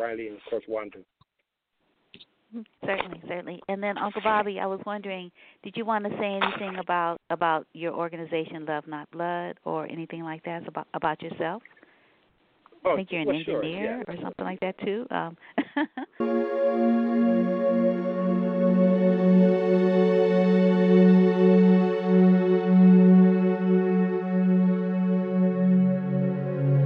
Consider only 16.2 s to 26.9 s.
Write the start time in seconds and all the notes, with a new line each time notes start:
Already playing: A#3 F4 G#4 C#5
16.91 F#3
17.51 A4
17.75 F#4
25.17 C#3
25.84 C#4 C5
26.25 F4